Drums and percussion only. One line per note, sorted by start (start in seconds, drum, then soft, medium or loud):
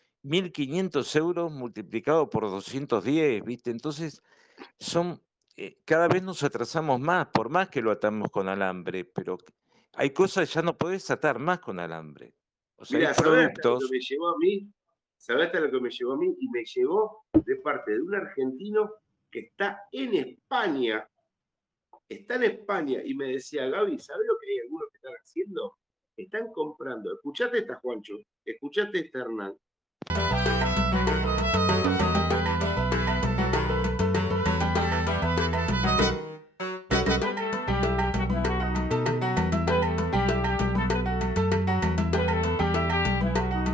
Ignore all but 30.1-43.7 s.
30.15 cowbell medium
30.15 high conga medium
30.31 high conga soft
30.31 low agogo medium
30.46 cowbell loud
30.46 high conga soft
30.46 low agogo medium
30.61 high conga soft
30.61 low agogo loud
30.61 claves medium
30.77 cowbell medium
30.77 high conga medium
30.77 low agogo medium
30.92 high conga medium
31.07 cowbell loud
31.07 low agogo loud
31.07 claves medium
31.23 high conga soft
31.38 cowbell medium
31.38 high conga medium
31.38 low agogo medium
31.54 cowbell medium
31.54 low agogo medium
31.69 cowbell loud
31.69 high conga soft
31.69 low conga medium
31.69 low agogo loud
31.69 claves medium
31.84 high conga soft
31.84 high timbale loud
31.99 cowbell medium
31.99 high conga medium
31.99 low timbale medium
31.99 low agogo loud
31.99 claves medium
32.15 cowbell medium
32.15 high conga medium
32.15 low timbale medium
32.15 low agogo medium
32.30 cowbell loud
32.30 low agogo medium
32.46 high conga soft
32.46 low agogo loud
32.46 claves medium
32.61 cowbell medium
32.61 high conga medium
32.77 high conga soft
32.77 low agogo medium
32.92 cowbell loud
32.92 high conga soft
32.92 low agogo medium
33.07 high conga soft
33.07 low agogo loud
33.07 claves medium
33.23 cowbell medium
33.23 high conga medium
33.23 low timbale medium
33.23 low agogo medium
33.39 high conga loud
33.53 cowbell loud
33.53 high conga soft
33.53 low agogo loud
33.53 claves medium
33.69 high conga soft
33.84 cowbell medium
33.84 high conga medium
33.84 low agogo medium
33.99 cowbell medium
33.99 low agogo medium
34.14 cowbell loud
34.14 high conga soft
34.14 low conga medium
34.14 low agogo loud
34.14 claves medium
34.31 high conga soft
34.31 low conga medium
34.46 cowbell medium
34.46 high conga medium
34.46 low agogo loud
34.46 claves medium
34.60 cowbell medium
34.60 high conga medium
34.60 low agogo medium
34.75 cowbell loud
34.75 high conga soft
34.75 low agogo medium
34.92 high conga soft
34.92 low agogo loud
34.92 claves medium
35.07 cowbell medium
35.07 high conga medium
35.22 high conga soft
35.22 low agogo loud
35.38 cowbell loud
35.38 high conga soft
35.38 low agogo medium
35.53 high conga soft
35.53 low agogo loud
35.53 claves medium
35.68 cowbell medium
35.68 high conga medium
35.68 low timbale medium
35.68 low agogo medium
35.84 high conga medium
35.99 cowbell loud
35.99 high conga loud
35.99 high timbale medium
35.99 claves loud
36.91 cowbell loud
36.91 high conga loud
36.91 high timbale loud
36.91 claves medium
37.06 cowbell loud
37.06 high conga loud
37.06 high timbale loud
37.06 claves loud
37.22 cowbell loud
37.22 low agogo medium
37.37 high conga soft
37.37 low agogo loud
37.37 claves medium
37.52 cowbell medium
37.52 high conga medium
37.68 low agogo medium
37.83 cowbell loud
37.83 high conga soft
37.83 low agogo medium
37.99 high conga soft
37.99 low agogo loud
37.99 claves medium
38.14 cowbell medium
38.14 high conga medium
38.14 low timbale medium
38.14 low agogo medium
38.30 high conga medium
38.44 cowbell loud
38.44 low agogo loud
38.44 claves medium
38.60 high conga soft
38.75 cowbell medium
38.75 high conga medium
38.75 low agogo medium
38.91 cowbell medium
38.91 high conga soft
38.91 low agogo medium
39.06 cowbell loud
39.06 high conga soft
39.06 low conga medium
39.06 low agogo loud
39.06 claves medium
39.22 high conga soft
39.37 cowbell medium
39.37 high conga medium
39.37 low timbale medium
39.37 low agogo loud
39.37 claves medium
39.52 cowbell medium
39.52 high conga medium
39.52 low agogo medium
39.67 cowbell loud
39.67 low agogo medium
39.82 high conga soft
39.82 low agogo loud
39.82 claves medium
39.98 cowbell medium
39.98 high conga medium
40.13 high conga soft
40.13 low agogo medium
40.29 cowbell loud
40.29 high conga soft
40.29 low agogo medium
40.44 high conga soft
40.44 low agogo loud
40.44 claves medium
40.59 cowbell medium
40.59 high conga medium
40.59 low timbale medium
40.59 low agogo medium
40.75 high conga medium
40.90 cowbell loud
40.90 low agogo loud
40.90 claves medium
41.06 high conga soft
41.21 cowbell medium
41.21 high conga medium
41.21 low agogo medium
41.36 cowbell medium
41.36 high conga soft
41.36 low agogo medium
41.52 cowbell loud
41.52 high conga soft
41.52 low conga medium
41.52 low agogo loud
41.52 claves medium
41.68 high conga soft
41.82 cowbell medium
41.82 high conga medium
41.82 low timbale medium
41.82 low agogo loud
41.82 claves medium
41.98 cowbell medium
41.98 high conga medium
41.98 low agogo medium
42.13 cowbell loud
42.13 low agogo medium
42.28 high conga soft
42.28 low agogo loud
42.28 claves medium
42.43 cowbell medium
42.43 high conga medium
42.59 low agogo medium
42.74 cowbell loud
42.74 high conga soft
42.74 low agogo medium
42.90 high conga soft
42.90 low agogo loud
42.90 claves medium
43.05 cowbell medium
43.05 high conga medium
43.05 low agogo medium
43.21 high conga medium
43.35 cowbell loud
43.35 high conga soft
43.35 low agogo loud
43.35 claves medium
43.51 high conga soft
43.66 cowbell medium
43.66 high conga medium
43.66 low agogo medium